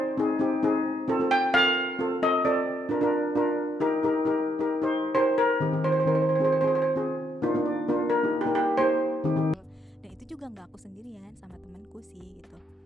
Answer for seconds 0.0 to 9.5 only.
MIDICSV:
0, 0, Header, 1, 3, 480
1, 0, Start_track
1, 0, Key_signature, -3, "major"
1, 0, Tempo, 452489
1, 913, Time_signature, 4, 2, 24, 8
1, 10117, End_track
2, 0, Start_track
2, 0, Title_t, "Steel pan"
2, 0, Program_c, 0, 114
2, 0, Note_on_c, 0, 72, 87
2, 179, Note_off_c, 0, 72, 0
2, 1390, Note_on_c, 0, 79, 109
2, 1632, Note_on_c, 0, 77, 112
2, 1638, Note_off_c, 0, 79, 0
2, 2364, Note_on_c, 0, 75, 93
2, 2371, Note_off_c, 0, 77, 0
2, 2468, Note_off_c, 0, 75, 0
2, 2598, Note_on_c, 0, 74, 79
2, 4469, Note_off_c, 0, 74, 0
2, 5459, Note_on_c, 0, 72, 98
2, 5687, Note_off_c, 0, 72, 0
2, 5706, Note_on_c, 0, 70, 92
2, 6199, Note_on_c, 0, 72, 79
2, 6202, Note_off_c, 0, 70, 0
2, 6270, Note_off_c, 0, 72, 0
2, 6284, Note_on_c, 0, 72, 59
2, 6352, Note_off_c, 0, 72, 0
2, 6366, Note_on_c, 0, 72, 57
2, 6431, Note_off_c, 0, 72, 0
2, 6445, Note_on_c, 0, 72, 55
2, 6512, Note_off_c, 0, 72, 0
2, 6525, Note_on_c, 0, 72, 53
2, 6586, Note_off_c, 0, 72, 0
2, 6599, Note_on_c, 0, 72, 47
2, 6661, Note_off_c, 0, 72, 0
2, 6673, Note_on_c, 0, 72, 50
2, 6729, Note_off_c, 0, 72, 0
2, 6742, Note_on_c, 0, 72, 49
2, 6820, Note_off_c, 0, 72, 0
2, 6838, Note_on_c, 0, 72, 63
2, 6907, Note_off_c, 0, 72, 0
2, 6921, Note_on_c, 0, 72, 49
2, 6990, Note_off_c, 0, 72, 0
2, 7012, Note_on_c, 0, 72, 59
2, 7070, Note_off_c, 0, 72, 0
2, 7082, Note_on_c, 0, 72, 56
2, 7150, Note_off_c, 0, 72, 0
2, 7163, Note_on_c, 0, 72, 60
2, 7222, Note_off_c, 0, 72, 0
2, 7235, Note_on_c, 0, 72, 57
2, 7307, Note_off_c, 0, 72, 0
2, 8588, Note_on_c, 0, 70, 81
2, 8921, Note_on_c, 0, 67, 73
2, 8922, Note_off_c, 0, 70, 0
2, 9058, Note_off_c, 0, 67, 0
2, 9071, Note_on_c, 0, 67, 86
2, 9308, Note_on_c, 0, 72, 94
2, 9321, Note_off_c, 0, 67, 0
2, 9991, Note_off_c, 0, 72, 0
2, 10117, End_track
3, 0, Start_track
3, 0, Title_t, "Steel pan"
3, 0, Program_c, 1, 114
3, 186, Note_on_c, 1, 60, 86
3, 202, Note_on_c, 1, 63, 80
3, 208, Note_on_c, 1, 68, 96
3, 336, Note_off_c, 1, 60, 0
3, 344, Note_off_c, 1, 63, 0
3, 347, Note_off_c, 1, 68, 0
3, 416, Note_on_c, 1, 60, 91
3, 423, Note_on_c, 1, 63, 84
3, 435, Note_on_c, 1, 67, 96
3, 570, Note_off_c, 1, 60, 0
3, 574, Note_off_c, 1, 63, 0
3, 580, Note_off_c, 1, 67, 0
3, 665, Note_on_c, 1, 60, 94
3, 671, Note_on_c, 1, 63, 86
3, 680, Note_on_c, 1, 68, 98
3, 909, Note_off_c, 1, 60, 0
3, 912, Note_off_c, 1, 63, 0
3, 917, Note_off_c, 1, 68, 0
3, 1143, Note_on_c, 1, 60, 93
3, 1150, Note_on_c, 1, 65, 86
3, 1161, Note_on_c, 1, 69, 105
3, 1221, Note_off_c, 1, 60, 0
3, 1224, Note_off_c, 1, 65, 0
3, 1230, Note_off_c, 1, 69, 0
3, 1268, Note_on_c, 1, 60, 79
3, 1278, Note_on_c, 1, 65, 62
3, 1285, Note_on_c, 1, 69, 85
3, 1486, Note_off_c, 1, 60, 0
3, 1491, Note_off_c, 1, 65, 0
3, 1494, Note_off_c, 1, 69, 0
3, 1629, Note_on_c, 1, 60, 71
3, 1641, Note_on_c, 1, 65, 68
3, 1647, Note_on_c, 1, 69, 81
3, 1918, Note_off_c, 1, 60, 0
3, 1924, Note_off_c, 1, 65, 0
3, 1927, Note_off_c, 1, 69, 0
3, 2109, Note_on_c, 1, 60, 79
3, 2115, Note_on_c, 1, 65, 76
3, 2129, Note_on_c, 1, 69, 89
3, 2254, Note_off_c, 1, 60, 0
3, 2257, Note_off_c, 1, 65, 0
3, 2264, Note_off_c, 1, 69, 0
3, 2358, Note_on_c, 1, 60, 68
3, 2364, Note_on_c, 1, 65, 68
3, 2368, Note_on_c, 1, 69, 81
3, 2499, Note_off_c, 1, 60, 0
3, 2501, Note_off_c, 1, 65, 0
3, 2504, Note_off_c, 1, 69, 0
3, 2595, Note_on_c, 1, 60, 78
3, 2606, Note_on_c, 1, 65, 65
3, 2608, Note_on_c, 1, 69, 87
3, 2832, Note_off_c, 1, 60, 0
3, 2837, Note_off_c, 1, 65, 0
3, 2838, Note_off_c, 1, 69, 0
3, 3065, Note_on_c, 1, 62, 81
3, 3075, Note_on_c, 1, 65, 68
3, 3086, Note_on_c, 1, 70, 87
3, 3139, Note_off_c, 1, 62, 0
3, 3144, Note_off_c, 1, 65, 0
3, 3150, Note_off_c, 1, 70, 0
3, 3194, Note_on_c, 1, 62, 91
3, 3200, Note_on_c, 1, 65, 77
3, 3213, Note_on_c, 1, 70, 97
3, 3407, Note_off_c, 1, 62, 0
3, 3410, Note_off_c, 1, 65, 0
3, 3416, Note_off_c, 1, 70, 0
3, 3558, Note_on_c, 1, 62, 88
3, 3561, Note_on_c, 1, 65, 83
3, 3578, Note_on_c, 1, 70, 98
3, 3792, Note_off_c, 1, 62, 0
3, 3794, Note_off_c, 1, 65, 0
3, 3802, Note_off_c, 1, 70, 0
3, 4034, Note_on_c, 1, 63, 97
3, 4041, Note_on_c, 1, 67, 88
3, 4046, Note_on_c, 1, 70, 103
3, 4176, Note_off_c, 1, 63, 0
3, 4179, Note_off_c, 1, 67, 0
3, 4182, Note_off_c, 1, 70, 0
3, 4278, Note_on_c, 1, 63, 84
3, 4288, Note_on_c, 1, 67, 76
3, 4291, Note_on_c, 1, 70, 93
3, 4418, Note_off_c, 1, 63, 0
3, 4423, Note_off_c, 1, 67, 0
3, 4424, Note_off_c, 1, 70, 0
3, 4511, Note_on_c, 1, 63, 79
3, 4520, Note_on_c, 1, 67, 77
3, 4529, Note_on_c, 1, 70, 87
3, 4749, Note_off_c, 1, 63, 0
3, 4754, Note_off_c, 1, 67, 0
3, 4758, Note_off_c, 1, 70, 0
3, 4870, Note_on_c, 1, 63, 74
3, 4883, Note_on_c, 1, 67, 74
3, 4888, Note_on_c, 1, 70, 83
3, 5012, Note_off_c, 1, 63, 0
3, 5018, Note_off_c, 1, 67, 0
3, 5021, Note_off_c, 1, 70, 0
3, 5111, Note_on_c, 1, 63, 81
3, 5122, Note_on_c, 1, 67, 74
3, 5129, Note_on_c, 1, 72, 84
3, 5325, Note_off_c, 1, 63, 0
3, 5331, Note_off_c, 1, 67, 0
3, 5335, Note_off_c, 1, 72, 0
3, 5465, Note_on_c, 1, 63, 66
3, 5473, Note_on_c, 1, 67, 61
3, 5483, Note_on_c, 1, 70, 76
3, 5706, Note_off_c, 1, 63, 0
3, 5711, Note_off_c, 1, 67, 0
3, 5715, Note_off_c, 1, 70, 0
3, 5942, Note_on_c, 1, 51, 73
3, 5949, Note_on_c, 1, 60, 63
3, 5956, Note_on_c, 1, 63, 63
3, 5960, Note_on_c, 1, 67, 79
3, 6018, Note_off_c, 1, 51, 0
3, 6022, Note_off_c, 1, 60, 0
3, 6025, Note_off_c, 1, 63, 0
3, 6027, Note_off_c, 1, 67, 0
3, 6068, Note_on_c, 1, 51, 61
3, 6073, Note_on_c, 1, 60, 53
3, 6080, Note_on_c, 1, 63, 55
3, 6083, Note_on_c, 1, 67, 66
3, 6285, Note_off_c, 1, 51, 0
3, 6287, Note_off_c, 1, 60, 0
3, 6291, Note_off_c, 1, 63, 0
3, 6292, Note_off_c, 1, 67, 0
3, 6424, Note_on_c, 1, 51, 66
3, 6433, Note_on_c, 1, 60, 66
3, 6440, Note_on_c, 1, 63, 60
3, 6443, Note_on_c, 1, 70, 70
3, 6643, Note_off_c, 1, 51, 0
3, 6648, Note_off_c, 1, 60, 0
3, 6651, Note_off_c, 1, 63, 0
3, 6653, Note_off_c, 1, 70, 0
3, 6784, Note_on_c, 1, 60, 67
3, 6792, Note_on_c, 1, 65, 59
3, 6803, Note_on_c, 1, 68, 66
3, 6931, Note_off_c, 1, 60, 0
3, 6935, Note_off_c, 1, 65, 0
3, 6940, Note_off_c, 1, 68, 0
3, 7023, Note_on_c, 1, 60, 66
3, 7029, Note_on_c, 1, 65, 56
3, 7042, Note_on_c, 1, 68, 71
3, 7244, Note_off_c, 1, 60, 0
3, 7246, Note_off_c, 1, 65, 0
3, 7253, Note_off_c, 1, 68, 0
3, 7380, Note_on_c, 1, 60, 66
3, 7389, Note_on_c, 1, 65, 60
3, 7394, Note_on_c, 1, 68, 76
3, 7626, Note_off_c, 1, 60, 0
3, 7631, Note_off_c, 1, 65, 0
3, 7633, Note_off_c, 1, 68, 0
3, 7872, Note_on_c, 1, 58, 88
3, 7879, Note_on_c, 1, 62, 77
3, 7880, Note_on_c, 1, 63, 69
3, 7886, Note_on_c, 1, 65, 99
3, 7945, Note_off_c, 1, 58, 0
3, 7949, Note_off_c, 1, 62, 0
3, 7952, Note_off_c, 1, 65, 0
3, 8004, Note_on_c, 1, 58, 74
3, 8010, Note_on_c, 1, 62, 67
3, 8019, Note_on_c, 1, 65, 78
3, 8100, Note_off_c, 1, 63, 0
3, 8121, Note_on_c, 1, 74, 68
3, 8215, Note_off_c, 1, 58, 0
3, 8219, Note_off_c, 1, 62, 0
3, 8223, Note_off_c, 1, 65, 0
3, 8341, Note_off_c, 1, 74, 0
3, 8362, Note_on_c, 1, 58, 84
3, 8366, Note_on_c, 1, 70, 65
3, 8371, Note_on_c, 1, 62, 81
3, 8376, Note_on_c, 1, 65, 92
3, 8575, Note_off_c, 1, 58, 0
3, 8579, Note_off_c, 1, 62, 0
3, 8582, Note_off_c, 1, 65, 0
3, 8584, Note_off_c, 1, 70, 0
3, 8735, Note_on_c, 1, 58, 61
3, 8739, Note_on_c, 1, 63, 65
3, 8746, Note_on_c, 1, 67, 67
3, 8869, Note_off_c, 1, 58, 0
3, 8870, Note_off_c, 1, 63, 0
3, 8874, Note_off_c, 1, 67, 0
3, 8967, Note_on_c, 1, 58, 70
3, 8976, Note_on_c, 1, 63, 63
3, 8984, Note_on_c, 1, 70, 76
3, 9178, Note_off_c, 1, 58, 0
3, 9182, Note_off_c, 1, 63, 0
3, 9186, Note_off_c, 1, 70, 0
3, 9322, Note_on_c, 1, 58, 72
3, 9335, Note_on_c, 1, 63, 63
3, 9340, Note_on_c, 1, 67, 78
3, 9559, Note_off_c, 1, 58, 0
3, 9566, Note_off_c, 1, 63, 0
3, 9568, Note_off_c, 1, 67, 0
3, 9799, Note_on_c, 1, 51, 76
3, 9804, Note_on_c, 1, 60, 66
3, 9814, Note_on_c, 1, 63, 72
3, 9815, Note_on_c, 1, 67, 82
3, 9871, Note_off_c, 1, 51, 0
3, 9874, Note_off_c, 1, 60, 0
3, 9878, Note_off_c, 1, 63, 0
3, 9879, Note_off_c, 1, 67, 0
3, 9930, Note_on_c, 1, 51, 70
3, 9931, Note_on_c, 1, 60, 64
3, 9938, Note_on_c, 1, 63, 68
3, 9944, Note_on_c, 1, 67, 74
3, 10117, Note_off_c, 1, 51, 0
3, 10117, Note_off_c, 1, 60, 0
3, 10117, Note_off_c, 1, 63, 0
3, 10117, Note_off_c, 1, 67, 0
3, 10117, End_track
0, 0, End_of_file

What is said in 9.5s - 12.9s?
loh dan itu juga nggak aku sendirian sama temanku sih gitu